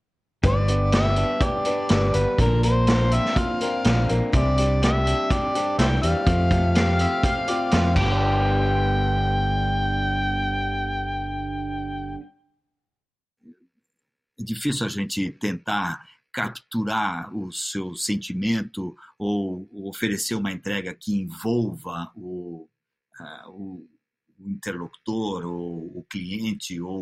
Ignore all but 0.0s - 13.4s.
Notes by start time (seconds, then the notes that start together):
0.43 G1 G2 D3 G3 B3 D4 B4, kick, closed hi-hat
0.48 D5
0.68 G3 B3 D4 B4, closed hi-hat
0.92 G3 B3 D4 G4 B4 E5, snare, closed hi-hat
1.16 D4, closed hi-hat
1.41 G4 D5, kick, closed hi-hat
1.65 G3 B3 D4 B4, closed hi-hat
1.89 G1 G3 B3 D4 B4, snare, closed hi-hat
2.14 G1 G3 B3 D4 B4, closed hi-hat
2.39 A#1 A#2 D3 F3 C4 D4 A#4, kick, closed hi-hat
2.63 F3 A#3 C4 D4 A#4 C5, closed hi-hat
2.87 F3 C4 D4 F4 A#4, snare, closed hi-hat
3.11 C4 E5, closed hi-hat
3.25 snare
3.36 F4 F5, kick, closed hi-hat
3.61 F3 C4 D4 A#4, closed hi-hat
3.84 A#1 D3 F3 C4 D4 A#4, snare, closed hi-hat
4.09 A#1 F3 A#3 C4 D4 A#4, closed hi-hat
4.33 C2 C3 E3 G3 C4 D4 G4 D5, kick, closed hi-hat
4.57 G3 C4 D4 G4, closed hi-hat
4.82 G3 C4 D4 G4 E5, snare, closed hi-hat
5.07 D4, closed hi-hat
5.30 G4 D5, kick, closed hi-hat
5.55 G3 C4 D4 G4, closed hi-hat
5.79 C2 E3 G3 C4 D4 G4 C5 E5 G5, snare, closed hi-hat
6.02 E2 G3 C4 D4 G4 F5, closed hi-hat
6.26 F2 F3 A3 C4 F4 G4, kick, closed hi-hat
6.51 A3 C4 F4 G4, kick, closed hi-hat
6.75 A3 C4 F4 G4 F5, snare, closed hi-hat
6.99 C4 E5, closed hi-hat
7.23 G4 F5, kick, closed hi-hat
7.47 C4 F4 G4 D5, closed hi-hat
7.71 F2 F3 A3 C4 F4 G4, snare, closed hi-hat
7.93 G1 G2 D3 G4 G5, kick, crash
7.99 G3 B3 G4
8.04 D4 G4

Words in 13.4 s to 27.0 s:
é difícil a gente tentar capturar o seu sentimento ou oferecer uma entrega que envolva o, o, o interlocutor, ou o cliente, ou